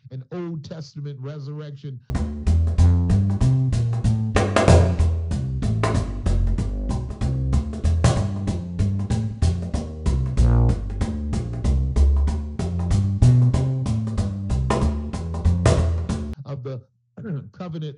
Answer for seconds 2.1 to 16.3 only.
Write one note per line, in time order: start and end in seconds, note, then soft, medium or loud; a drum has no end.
2.15 2.45 D2 loud
2.15 cajon bass soft
2.15 cajon slap soft
2.47 2.77 E2 medium
2.47 cajon bass soft
2.47 cajon slap soft
2.67 cajon slap soft
2.78 3.09 F2 medium
2.78 cajon bass soft
2.78 cajon slap soft
3.10 3.40 G2 medium
3.10 cajon bass soft
3.10 cajon slap soft
3.30 cajon slap soft
3.41 3.72 C3 medium
3.41 cajon bass soft
3.41 cajon slap soft
3.72 4.03 A#2 medium
3.72 cajon bass soft
3.72 cajon slap soft
3.93 cajon slap soft
4.04 4.34 A2 medium
4.04 cajon bass soft
4.35 4.66 G2 medium
4.35 cajon slap medium
4.56 cajon slap medium
4.68 4.98 F2 medium
4.68 cajon bass medium
4.99 5.30 E2 medium
4.99 cajon bass soft
4.99 cajon slap soft
5.31 5.62 C2 medium
5.31 cajon bass soft
5.31 cajon slap soft
5.62 5.93 A1 medium
5.62 cajon bass soft
5.62 cajon slap soft
5.83 cajon slap soft
5.95 6.25 G1 medium
5.95 cajon bass soft
5.95 cajon slap soft
6.26 6.57 F1 medium
6.26 cajon bass soft
6.26 cajon slap soft
6.47 cajon slap soft
6.58 6.89 G1 medium
6.58 cajon bass soft
6.58 cajon slap soft
6.89 7.08 B1 medium
6.89 cajon bass soft
6.89 cajon slap soft
7.09 muted upright bass stroke soft
7.09 cajon slap soft
7.21 7.52 C2 loud
7.21 cajon bass soft
7.21 cajon slap soft
7.53 7.83 D2 medium
7.53 cajon bass soft
7.53 cajon slap soft
7.73 cajon slap soft
7.84 8.15 E2 medium
7.84 cajon bass soft
7.84 cajon slap soft
8.04 cajon bass medium
8.16 8.47 G2 medium
8.16 cajon bass soft
8.16 cajon slap soft
8.36 cajon slap soft
8.47 8.78 F2 medium
8.47 cajon bass soft
8.47 cajon slap soft
8.79 9.09 G2 medium
8.79 cajon bass soft
8.79 cajon slap soft
8.99 cajon slap soft
9.10 9.29 A2 medium
9.10 cajon bass soft
9.10 cajon slap soft
9.30 muted upright bass stroke soft
9.42 9.73 F2 medium
9.42 cajon bass soft
9.42 cajon slap soft
9.62 cajon slap soft
9.74 10.05 D#2 medium
9.74 cajon bass soft
9.74 cajon slap soft
10.06 10.37 C2 medium
10.06 cajon bass soft
10.06 cajon slap soft
10.26 cajon slap soft
10.37 10.68 A#1 medium
10.37 cajon bass soft
10.37 cajon slap soft
10.69 11.00 G1 medium
10.69 cajon bass soft
10.69 cajon slap soft
10.90 cajon slap soft
11.01 11.32 D2 medium
11.01 cajon bass soft
11.01 cajon slap soft
11.33 11.64 A#1 medium
11.33 cajon bass soft
11.33 cajon slap soft
11.53 cajon slap soft
11.64 11.95 C2 medium
11.64 cajon bass soft
11.64 cajon slap soft
11.96 12.27 C#2 medium
11.96 cajon bass soft
11.96 cajon slap soft
12.16 cajon slap soft
12.27 12.58 D2 medium
12.27 cajon bass soft
12.27 cajon slap soft
12.59 12.90 F2 medium
12.59 cajon bass soft
12.59 cajon slap soft
12.79 cajon slap soft
12.91 13.21 G2 medium
12.91 cajon bass soft
12.91 cajon slap soft
13.22 13.53 B2 medium
13.22 cajon bass soft
13.22 cajon slap soft
13.42 cajon slap soft
13.54 13.85 C3 medium
13.54 cajon bass soft
13.54 cajon slap soft
13.86 14.17 A2 medium
13.86 cajon bass soft
13.86 cajon slap soft
14.07 cajon slap soft
14.18 14.49 G2 medium
14.18 cajon bass soft
14.18 cajon slap soft
14.50 14.81 C2 medium
14.50 cajon bass soft
14.50 cajon slap soft
14.70 cajon slap soft
14.81 15.12 D2 medium
14.81 cajon bass soft
14.81 cajon slap soft
15.13 15.44 E2 medium
15.13 cajon bass soft
15.13 cajon slap soft
15.34 cajon slap soft
15.45 15.76 F2 medium
15.45 cajon bass soft
15.45 cajon slap soft
15.66 cajon bass medium
15.77 16.08 E2 medium
15.77 cajon bass soft
15.77 cajon slap soft
15.98 cajon slap soft
16.09 16.33 D2 loud
16.09 cajon bass soft
16.09 cajon slap soft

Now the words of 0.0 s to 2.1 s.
an Old Testament resurrection